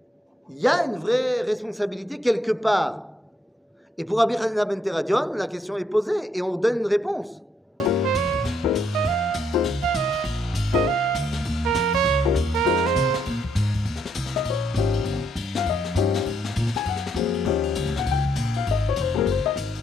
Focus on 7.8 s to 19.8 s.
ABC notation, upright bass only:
X:1
M:4/4
L:1/8
Q:"Swing" 1/4=200
K:Ebmix
V:1 name="Upright bass" clef=bass
G,,2 (3F,, D,, B,,, =E,,2 ^G,,2 | F,,2 E,,2 D,, z C,, z | B,,,2 A,,,2 C,,2 =D,,2 | E,,2 F,,2 D,,2 E,,2 |
F,,2 C, z B,, z A,,2 | E,, z C,,2 B,,,2 A,,,2 | G,,, z G,,2 F,,2 G,,2 | A,,2 B,, z _G,,2 F,,2 |
E,,2 (3=D,, _D,, B,,, D,,2 B,,,2 | A,,,2 F,,,2 _G,,, z A,,,2 |]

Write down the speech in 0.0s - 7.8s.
il y a une vraie responsabilité quelque part. Et pour Rabbi Hanina Ben la question est posée et on donne une réponse.